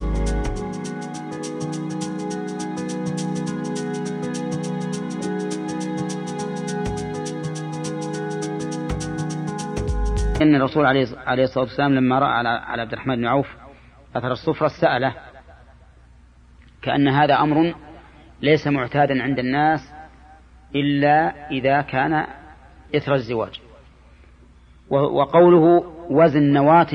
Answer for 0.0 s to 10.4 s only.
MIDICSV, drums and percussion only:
0, 0, Header, 1, 3, 480
1, 0, Start_track
1, 0, Key_signature, 5, "minor"
1, 0, Tempo, 582524
1, 462, Time_signature, 4, 2, 24, 8
1, 8570, End_track
2, 0, Start_track
2, 0, Title_t, "Frame drum"
2, 371, Note_on_c, 9, 64, 77
2, 454, Note_off_c, 9, 64, 0
2, 5650, Note_on_c, 9, 64, 74
2, 5732, Note_off_c, 9, 64, 0
2, 7329, Note_on_c, 9, 64, 83
2, 7412, Note_off_c, 9, 64, 0
2, 8048, Note_on_c, 9, 64, 80
2, 8130, Note_off_c, 9, 64, 0
2, 8529, Note_on_c, 9, 64, 93
2, 8570, Note_off_c, 9, 64, 0
2, 8570, End_track
3, 0, Start_track
3, 0, Title_t, "Drums"
3, 123, Note_on_c, 9, 69, 22
3, 205, Note_off_c, 9, 69, 0
3, 220, Note_on_c, 9, 69, 78
3, 302, Note_off_c, 9, 69, 0
3, 365, Note_on_c, 9, 69, 34
3, 447, Note_off_c, 9, 69, 0
3, 463, Note_on_c, 9, 69, 38
3, 545, Note_off_c, 9, 69, 0
3, 602, Note_on_c, 9, 69, 21
3, 684, Note_off_c, 9, 69, 0
3, 700, Note_on_c, 9, 69, 61
3, 782, Note_off_c, 9, 69, 0
3, 838, Note_on_c, 9, 69, 28
3, 921, Note_off_c, 9, 69, 0
3, 942, Note_on_c, 9, 69, 37
3, 1025, Note_off_c, 9, 69, 0
3, 1086, Note_on_c, 9, 69, 19
3, 1168, Note_off_c, 9, 69, 0
3, 1184, Note_on_c, 9, 69, 63
3, 1266, Note_off_c, 9, 69, 0
3, 1323, Note_on_c, 9, 69, 29
3, 1406, Note_off_c, 9, 69, 0
3, 1424, Note_on_c, 9, 69, 38
3, 1507, Note_off_c, 9, 69, 0
3, 1566, Note_on_c, 9, 69, 19
3, 1649, Note_off_c, 9, 69, 0
3, 1660, Note_on_c, 9, 69, 72
3, 1742, Note_off_c, 9, 69, 0
3, 1803, Note_on_c, 9, 69, 26
3, 1885, Note_off_c, 9, 69, 0
3, 1902, Note_on_c, 9, 69, 39
3, 1984, Note_off_c, 9, 69, 0
3, 2042, Note_on_c, 9, 69, 20
3, 2125, Note_off_c, 9, 69, 0
3, 2141, Note_on_c, 9, 69, 63
3, 2223, Note_off_c, 9, 69, 0
3, 2284, Note_on_c, 9, 69, 28
3, 2366, Note_off_c, 9, 69, 0
3, 2382, Note_on_c, 9, 69, 41
3, 2464, Note_off_c, 9, 69, 0
3, 2522, Note_on_c, 9, 69, 21
3, 2605, Note_off_c, 9, 69, 0
3, 2620, Note_on_c, 9, 69, 67
3, 2703, Note_off_c, 9, 69, 0
3, 2763, Note_on_c, 9, 69, 28
3, 2845, Note_off_c, 9, 69, 0
3, 2858, Note_on_c, 9, 69, 38
3, 2941, Note_off_c, 9, 69, 0
3, 3004, Note_on_c, 9, 69, 20
3, 3086, Note_off_c, 9, 69, 0
3, 3099, Note_on_c, 9, 69, 66
3, 3182, Note_off_c, 9, 69, 0
3, 3245, Note_on_c, 9, 69, 28
3, 3327, Note_off_c, 9, 69, 0
3, 3343, Note_on_c, 9, 69, 38
3, 3426, Note_off_c, 9, 69, 0
3, 3484, Note_on_c, 9, 69, 20
3, 3566, Note_off_c, 9, 69, 0
3, 3581, Note_on_c, 9, 69, 67
3, 3664, Note_off_c, 9, 69, 0
3, 3724, Note_on_c, 9, 69, 30
3, 3806, Note_off_c, 9, 69, 0
3, 3819, Note_on_c, 9, 69, 43
3, 3902, Note_off_c, 9, 69, 0
3, 3962, Note_on_c, 9, 69, 21
3, 4045, Note_off_c, 9, 69, 0
3, 4066, Note_on_c, 9, 69, 74
3, 4148, Note_off_c, 9, 69, 0
3, 4205, Note_on_c, 9, 69, 32
3, 4287, Note_off_c, 9, 69, 0
3, 4303, Note_on_c, 9, 69, 43
3, 4385, Note_off_c, 9, 69, 0
3, 4445, Note_on_c, 9, 69, 21
3, 4528, Note_off_c, 9, 69, 0
3, 4542, Note_on_c, 9, 69, 70
3, 4624, Note_off_c, 9, 69, 0
3, 4685, Note_on_c, 9, 69, 31
3, 4767, Note_off_c, 9, 69, 0
3, 4784, Note_on_c, 9, 69, 40
3, 4867, Note_off_c, 9, 69, 0
3, 4925, Note_on_c, 9, 69, 21
3, 5007, Note_off_c, 9, 69, 0
3, 5023, Note_on_c, 9, 69, 70
3, 5106, Note_off_c, 9, 69, 0
3, 5167, Note_on_c, 9, 69, 31
3, 5250, Note_off_c, 9, 69, 0
3, 5265, Note_on_c, 9, 69, 41
3, 5348, Note_off_c, 9, 69, 0
3, 5407, Note_on_c, 9, 69, 22
3, 5489, Note_off_c, 9, 69, 0
3, 5505, Note_on_c, 9, 69, 74
3, 5587, Note_off_c, 9, 69, 0
3, 5648, Note_on_c, 9, 69, 31
3, 5730, Note_off_c, 9, 69, 0
3, 5745, Note_on_c, 9, 69, 43
3, 5828, Note_off_c, 9, 69, 0
3, 5885, Note_on_c, 9, 69, 22
3, 5968, Note_off_c, 9, 69, 0
3, 5983, Note_on_c, 9, 69, 74
3, 6065, Note_off_c, 9, 69, 0
3, 6128, Note_on_c, 9, 69, 31
3, 6210, Note_off_c, 9, 69, 0
3, 6226, Note_on_c, 9, 69, 42
3, 6308, Note_off_c, 9, 69, 0
3, 6368, Note_on_c, 9, 69, 22
3, 6451, Note_off_c, 9, 69, 0
3, 6466, Note_on_c, 9, 69, 72
3, 6548, Note_off_c, 9, 69, 0
3, 6606, Note_on_c, 9, 69, 32
3, 6689, Note_off_c, 9, 69, 0
3, 6704, Note_on_c, 9, 69, 39
3, 6786, Note_off_c, 9, 69, 0
3, 6844, Note_on_c, 9, 69, 21
3, 6926, Note_off_c, 9, 69, 0
3, 6941, Note_on_c, 9, 69, 68
3, 7023, Note_off_c, 9, 69, 0
3, 7087, Note_on_c, 9, 69, 29
3, 7169, Note_off_c, 9, 69, 0
3, 7185, Note_on_c, 9, 69, 38
3, 7267, Note_off_c, 9, 69, 0
3, 7328, Note_on_c, 9, 69, 20
3, 7410, Note_off_c, 9, 69, 0
3, 7424, Note_on_c, 9, 69, 77
3, 7506, Note_off_c, 9, 69, 0
3, 7566, Note_on_c, 9, 69, 31
3, 7648, Note_off_c, 9, 69, 0
3, 7665, Note_on_c, 9, 69, 42
3, 7747, Note_off_c, 9, 69, 0
3, 7806, Note_on_c, 9, 69, 22
3, 7889, Note_off_c, 9, 69, 0
3, 7902, Note_on_c, 9, 69, 79
3, 7984, Note_off_c, 9, 69, 0
3, 8048, Note_on_c, 9, 69, 30
3, 8130, Note_off_c, 9, 69, 0
3, 8138, Note_on_c, 9, 36, 127
3, 8144, Note_on_c, 9, 69, 45
3, 8221, Note_off_c, 9, 36, 0
3, 8227, Note_off_c, 9, 69, 0
3, 8285, Note_on_c, 9, 69, 23
3, 8368, Note_off_c, 9, 69, 0
3, 8377, Note_on_c, 9, 36, 109
3, 8385, Note_on_c, 9, 69, 81
3, 8460, Note_off_c, 9, 36, 0
3, 8468, Note_off_c, 9, 69, 0
3, 8527, Note_on_c, 9, 69, 33
3, 8570, Note_off_c, 9, 69, 0
3, 8570, End_track
0, 0, End_of_file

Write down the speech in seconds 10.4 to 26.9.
أن الرسول عليه الصلاة والسلام لما رأى على عبد الرحمن بن عوف أثر الصفرة سأله كأن هذا أمر ليس معتادا عند الناس إلا إذا كان إثر الزواج. وقوله وزن نواة